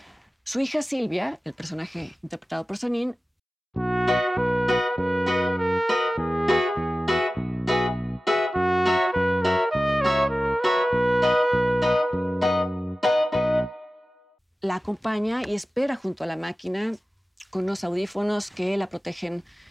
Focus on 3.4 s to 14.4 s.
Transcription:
3.76 fretless electric bass B1, trumpet F#4
4.07 cavaquinho F#4 B4 D#5 F#5
4.37 fretless electric bass B1, trumpet B4
4.68 cavaquinho F#4 B4 D#5 F#5
4.98 fretless electric bass F#2, trumpet B4
5.26 cavaquinho F#4 B4 D#5 F#5
5.58 trumpet A#4
5.89 cavaquinho F#4 B4 D#5 F#5
6.18 fretless electric bass E2, trumpet G#4
6.48 cavaquinho F#4 G#4 B4 E5
6.77 fretless electric bass E2
7.08 cavaquinho F#4 G#4 B4 E5
7.37 fretless electric bass B1
7.67 cavaquinho F#4 G#4 B4 E5
8.27 cavaquinho F#4 G#4 B4 E5
8.55 fretless electric bass F#2, trumpet F#4
8.85 cavaquinho F#4 A#4 C#5 E5
9.13 fretless electric bass F#2, trumpet B4
9.42 cavaquinho F#4 A#4 C#5 E5, trumpet A#4
9.71 fretless electric bass C#2, trumpet D#5
10.01 cavaquinho F#4 A#4, trumpet C#5
10.05 cavaquinho C#5 E5
10.30 trumpet A#4
10.60 cavaquinho F#4 A#4, trumpet B4
10.64 cavaquinho C#5 E5
10.93 fretless electric bass B1
11.22 cavaquinho D#4 B4 D#5 F#5
11.53 fretless electric bass B1
11.82 cavaquinho D#4 B4 D#5 F#5
12.13 fretless electric bass F#2
12.42 cavaquinho D#4 B4 D#5 F#5
13.03 cavaquinho D#4 B4 D#5 F#5
13.32 fretless electric bass B1, cavaquinho D#4 B4 D#5 F#5

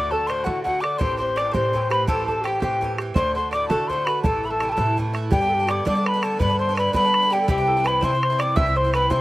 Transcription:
Already playing: upright bass D2, bouzouki A2 D3 A3, mandolin D5, flute D5, tin whistle D6
0.11 bouzouki D3 A3 F#4, mandolin A4, flute A4, tin whistle A5, bodhran
0.27 bouzouki A2 D3 A3 F#4, mandolin C5, flute C5, tin whistle C6, bodhran
0.44 bouzouki A2 D3 A3 F#4, upright bass D3, mandolin F#4, flute F#4, tin whistle F#5, bodhran
0.63 bouzouki A2 D3 A3, mandolin F#4, flute F#4, tin whistle F#5, bodhran
0.68 bouzouki F#4
0.80 bouzouki D3 A3 F#4, mandolin D5, tin whistle D6, bodhran
0.85 flute D5
0.98 upright bass A1, bouzouki A2 E3 C4 G4, mandolin C5, tin whistle C6, bodhran
1.02 flute C5
1.17 bouzouki C4 G4, mandolin C5, flute C5, tin whistle C6, bodhran
1.22 bouzouki E3
1.36 bouzouki A2 E3 C4 G4, mandolin D5, flute D5, tin whistle D6, bodhran
1.49 mandolin C5, tin whistle D6
1.53 upright bass A2, bouzouki A2 E3 C4 G4, flute C5, tin whistle C6, bodhran
1.73 bouzouki A2 E3 C4 G4, bodhran
1.90 bouzouki E3 C4 G4, mandolin B4, tin whistle B5, bodhran
2.07 upright bass A1, bouzouki A2 E3 C4 G4, mandolin A4, flute A4, tin whistle A5, bodhran
2.27 bouzouki C4 G4, mandolin A4, flute A4, tin whistle A5, bodhran
2.31 bouzouki E3
2.42 bouzouki A2 E3, flute F#4 G4, mandolin G4, tin whistle G5, bodhran
2.46 bouzouki C4 G4
2.60 upright bass A2, bouzouki A2 E3 C4 G4, mandolin G4, flute A4, tin whistle G5, bodhran
2.66 flute G4
2.81 bouzouki A2 E3 C4 G4, bodhran
2.98 bouzouki E3 C4 G4, bodhran
3.14 upright bass D2, bouzouki A2 D3 A3, mandolin C5, flute C5, tin whistle C6, bodhran
3.18 bouzouki F#4
3.35 bouzouki D3 A3 F#4, mandolin C5, tin whistle C6, bodhran
3.51 bouzouki A2 D3 A3, mandolin D5, flute D5, tin whistle D6, bodhran
3.55 bouzouki F#4
3.68 upright bass D3, bouzouki D3 A3 F#4, mandolin A4, flute A4, tin whistle A5, bodhran
3.72 bouzouki A2
3.88 bouzouki A2 D3, flute C5, mandolin C5, tin whistle C6, bodhran
3.92 bouzouki A3 F#4
4.05 bouzouki A3 F#4, flute B4, mandolin B4, tin whistle B5, bodhran
4.10 bouzouki D3
4.23 upright bass A1, bouzouki C3 E3 A3 E4, flute A4, mandolin A4, tin whistle A5, bodhran
4.43 bouzouki E3 A3 E4, tin whistle B5, bodhran
4.50 flute A4, mandolin A4, tin whistle A5
4.60 bouzouki C3 E3 A3 E4, bodhran
4.69 mandolin A4, flute A4, tin whistle G5 A5
4.77 upright bass A2, bouzouki C3 E3 A3 E4, bodhran
4.97 bouzouki C3 E3 A3 E4, bodhran
5.14 bouzouki E3 A3 E4, bodhran
5.31 bouzouki G2 D3 B3 D4, upright bass G2, mandolin G4, flute G4, tin whistle G5, bodhran
5.41 bouzouki D3 B3 D4
5.49 flute A4
5.54 flute G4
5.59 bouzouki D3 B3 D4
5.66 bouzouki G2 D3 B3, flute F#4, mandolin D5, bodhran
5.71 bouzouki D4, flute G4, tin whistle D6
5.85 bouzouki G2 D3 B3 D4, upright bass G3, mandolin D5, flute D5, tin whistle D6, bodhran
5.95 bouzouki D3 B3 D4
6.05 flute B4, mandolin B4, tin whistle B5, bodhran
6.14 bouzouki D3 B3 D4
6.22 bouzouki G2 D3 B3 D4, flute A4, tin whistle A5, bodhran
6.39 bouzouki G2 D3 B3 D4, upright bass G2, mandolin B4, flute B4, tin whistle B5, bodhran
6.50 bouzouki D3 B3 D4
6.59 mandolin C5, flute C5, tin whistle C6
6.69 bouzouki D3 B3 D4
6.75 bouzouki G2 D3, mandolin B4, flute B4, tin whistle B5, bodhran
6.79 bouzouki B3 D4
6.93 bouzouki G2 D3 B3 D4, upright bass G3, mandolin B4, flute B4, tin whistle B5, bodhran
7.04 bouzouki D3 B3 D4
7.14 bodhran
7.22 bouzouki D3 B3 D4
7.30 bouzouki G2 D3 B3 D4, mandolin G4, flute G4, tin whistle G5
7.41 flute A4
7.48 upright bass C2, bouzouki G2 E3 C4 E4, mandolin G4, flute G4, tin whistle G5, bodhran
7.58 bouzouki E3 C4 E4
7.67 mandolin A4
7.77 bouzouki E3 C4 E4
7.84 bouzouki G2 E3 C4, mandolin B4, flute B4, tin whistle B5, bodhran
7.89 bouzouki E4
8.01 bouzouki G2 E3 C4, upright bass C3, mandolin C5, flute C5, tin whistle C6, bodhran
8.05 bouzouki E4
8.12 bouzouki E3 C4 E4
8.22 flute C5, bodhran
8.30 bouzouki E3 C4 E4
8.39 bouzouki G2 E3 C4 E4, mandolin D5, flute D5, tin whistle D6, bodhran
8.56 upright bass C2, bouzouki G2 E3 C4 E4, mandolin E5, flute E5, tin whistle E6, bodhran
8.66 bouzouki E3 C4 E4
8.76 mandolin C5, flute C5, tin whistle C6
8.84 bouzouki E3 C4 E4
8.93 bouzouki G2 E3 C4 E4, flute B4, mandolin B4, tin whistle B5, bodhran
9.10 bouzouki G2 E3 C4 E4, upright bass C3, flute C5, mandolin C5, tin whistle C6, bodhran

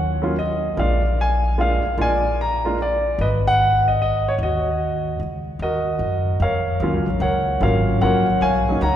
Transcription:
Already playing: upright bass D#2, grand piano C#5 F#5
0.22 grand piano F#3 A#3 C#4 F4
0.39 grand piano D#5
0.77 upright bass A#1, grand piano G#3 A#3 D4 F4 D5 F5
1.21 grand piano G#5
1.58 grand piano G#3 A#3 D4 F4 F5
1.84 muted upright bass stroke
1.97 upright bass A#1, grand piano G#3 A#3 D4 F4 G#5
2.02 grand piano D5
2.41 grand piano A#5
2.65 grand piano G#3 A#3 D4 F4
2.82 grand piano D5
3.19 upright bass G#1, grand piano B4 D#5
3.47 grand piano F#5
3.88 grand piano D#5
4.02 grand piano D#5
4.28 grand piano C#5
4.38 upright bass D#2
4.43 grand piano F#4 D#5
5.20 upright bass C#2
5.59 upright bass D#2, grand piano F#4 A#4 D#5
5.99 upright bass F#2
6.40 upright bass F2, grand piano A#4 C#5 F5
6.80 upright bass D#2, grand piano F#3 A#3 C#4 F4
6.93 upright bass C#2
7.07 upright bass A#1
7.20 upright bass C#2, grand piano A#4 C#5 F#5
7.61 upright bass G#1, grand piano F#3 A#3 C#4 F4 A#4 C#5 F5
8.01 upright bass A#1, grand piano F#3 A#3 C#4 F4 A#4 C#5 F#5
8.41 upright bass B1, grand piano C#5 F5 G#5
8.69 grand piano F#3 A#3 C#4 D#4
8.81 upright bass C#2, grand piano C#5 F#5 A#5

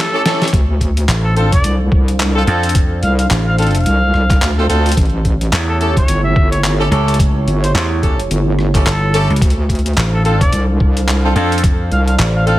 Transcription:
Already playing: analog synth pad A3 E4 G4 C#5, trumpet A4
0.13 horn section C#4 E4 G4 A4
0.25 horn section C#4 E4 G4 A4, snare, closed hi-hat
0.42 snare, closed hi-hat
0.48 closed hi-hat
0.53 wobble bass D2, analog synth pad D4 A4 C5 F5, kick, closed hi-hat
0.81 kick, closed hi-hat
0.97 closed hi-hat
1.08 slap bass A1, clap, closed hi-hat
1.24 trumpet A4
1.36 horn section C4 D4 F4 A4, trumpet A4, closed hi-hat
1.52 trumpet D5, kick, closed hi-hat
1.64 wobble bass C2, closed hi-hat
1.92 wobble bass C2, kick
2.08 closed hi-hat
2.20 clap, closed hi-hat
2.36 horn section C4 D4 F4 A4
2.47 slap bass F2, horn section C4 D4 F4 A4, closed hi-hat
2.63 closed hi-hat
2.69 closed hi-hat
2.75 kick, closed hi-hat
3.03 wobble bass C2, trumpet F5, closed hi-hat
3.19 trumpet F5, closed hi-hat
3.30 slap bass A1, clap, closed hi-hat
3.47 trumpet F5
3.58 horn section C4 D4 F4 A4, trumpet F5, closed hi-hat
3.62 closed hi-hat
3.67 closed hi-hat
3.71 trumpet F5, closed hi-hat
3.75 closed hi-hat
3.77 closed hi-hat
3.80 closed hi-hat
3.84 closed hi-hat
3.86 wobble bass C2, closed hi-hat
4.14 wobble bass C2, cross-stick
4.30 kick, clap, closed hi-hat
4.42 wobble bass D2, clap, closed hi-hat
4.58 horn section C4 D4 F4 A4
4.69 wobble bass D2, horn section C4 D4 F4 A4, closed hi-hat
4.86 closed hi-hat
4.89 closed hi-hat
4.92 closed hi-hat
4.95 wobble bass A1, analog synth pad A3 E4 G4 C#5, kick, closed hi-hat
4.97 closed hi-hat
5.01 closed hi-hat
5.05 closed hi-hat
5.09 closed hi-hat
5.25 kick, closed hi-hat
5.41 closed hi-hat
5.52 slap bass E2, clap, closed hi-hat
5.69 trumpet A4
5.80 horn section C#4 E4 G4 A4, trumpet A4, closed hi-hat
5.97 trumpet C#5, kick, closed hi-hat
6.08 wobble bass G1, closed hi-hat
6.24 trumpet E5
6.36 wobble bass G1, kick
6.51 trumpet C#5, closed hi-hat
6.64 trumpet C#5, clap, closed hi-hat
6.80 horn section C#4 E4 G4 A4
6.91 slap bass C#2, horn section C#4 E4 G4 A4, closed hi-hat
7.08 closed hi-hat
7.14 closed hi-hat
7.19 kick, closed hi-hat
7.47 wobble bass G1, closed hi-hat
7.63 trumpet C5, closed hi-hat
7.74 slap bass E2, trumpet C5, clap
8.03 horn section C#4 E4 G4 A4, kick, closed hi-hat
8.20 closed hi-hat
8.31 wobble bass G1, closed hi-hat
8.59 cross-stick
8.75 horn section C#4 E4 G4 A4, kick, clap, closed hi-hat
8.86 slap bass G1, trumpet A4, clap, closed hi-hat
9.14 horn section C#4 E4 G4 A4, closed hi-hat
9.30 slap bass C#2, closed hi-hat
9.36 closed hi-hat
9.41 wobble bass D2, analog synth pad D4 A4 C5 F5, kick, closed hi-hat
9.50 closed hi-hat
9.69 kick, closed hi-hat
9.75 closed hi-hat
9.79 closed hi-hat
9.86 closed hi-hat
9.88 closed hi-hat
9.93 slap bass A1, clap, closed hi-hat
9.97 closed hi-hat
10.13 trumpet A4
10.25 horn section C4 D4 F4 A4, trumpet A4, closed hi-hat
10.40 trumpet D5, kick, closed hi-hat
10.53 wobble bass C2, closed hi-hat
10.80 wobble bass C2, kick
10.97 closed hi-hat
11.08 clap, closed hi-hat
11.24 horn section C4 D4 F4 A4
11.36 slap bass F2, horn section C4 D4 F4 A4, closed hi-hat
11.52 closed hi-hat
11.58 closed hi-hat
11.64 kick, closed hi-hat
11.91 wobble bass C2, trumpet F5, closed hi-hat
12.08 trumpet F5, closed hi-hat
12.19 slap bass A1, clap, closed hi-hat
12.36 trumpet F5
12.47 horn section C4 D4 F4 A4, trumpet F5, closed hi-hat

